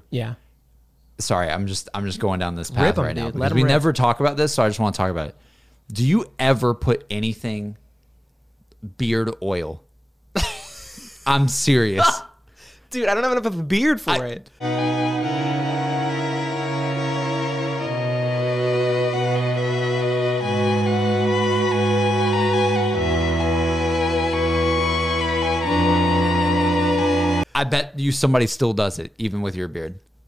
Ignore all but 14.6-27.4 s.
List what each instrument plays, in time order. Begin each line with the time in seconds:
Already playing: cello B2, viola D#4, violin B4 F#5
14.79 violin G#5
15.22 cello C#3, viola E4, violin A#4 F#5
15.67 viola E4, violin A#4
16.10 violin E5
16.54 cello C#3, violin C#5
16.98 viola E4, violin A#4
17.83 cello B2, violin D#5
18.27 viola F#4, violin B4
19.13 cello B2, violin F#5
19.36 violin D#5
19.57 viola F#4, violin B4 E5
20.01 violin D#5
20.43 cello G#2, viola F#4, violin B4 G#5
20.86 viola F#4, violin B4 F#5
21.29 violin B5
21.72 cello G#2, violin G#5
22.13 viola F#4, violin B4
22.33 violin A#5
22.54 violin G#5
22.75 violin F#5
22.96 cello E2, violin E5
23.40 viola E4, violin B4 G#5
24.33 cello E2, violin C#6
24.79 viola E4, violin B4
25.21 violin B5
25.42 violin G#5
25.64 cello F2, viola D4, violin B4 A#5
26.11 viola D4, violin B4
26.99 cello F2, violin G#5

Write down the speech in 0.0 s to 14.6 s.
Yeah, Sorry, I'm just I'm just going down this path Rip 'em, right now dude. because 'em we rip. never talk about this, so I just want to talk about it. Do you ever put anything beard oil? I'm serious. dude, I don't have enough of a beard for I, it.